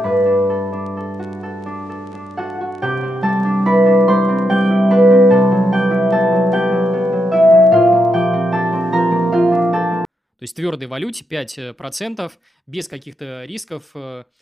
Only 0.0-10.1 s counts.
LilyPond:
\new Staff \with { instrumentName = "Harp" } { \time 6/8 \key c \lydian \tempo 4. = 49 << { <a' b' d'' fis'' a'' b'' d'''>2~ <a' b' d'' fis'' a'' b'' d'''>8 <fis' fis''>8 | <g' g''>8 <a' a''>8 <b' b''>8 <c'' c'''>8 <g' g''>8 <b' b''>8 | <a' a''>8 <g' g''>8 <a' a''>8 <g' g''>4 <e' e''>8 | <f' f''>8 <g' g''>8 <a' a''>8 <bes' bes''>8 <f' f''>8 <a' a''>8 | } \\ { <g, a d' g'>16 d'16 a'16 d'16 a'16 fis'16 a'16 d'16 a'16 d'16 a'16 fis'16 | c16 c'16 g16 d'16 e'16 d'16 g16 c'16 g16 e'16 d'16 c'16 | c16 fis16 b16 e'16 b16 fis16 b16 fis16 b16 fis8 fis16 | bes,16 bes16 f16 c'16 d'16 c'16 f16 bes16 f16 d'16 c'16 bes16 | } >> }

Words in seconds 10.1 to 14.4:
То есть в твердой валюте 5% без каких-то рисков, э,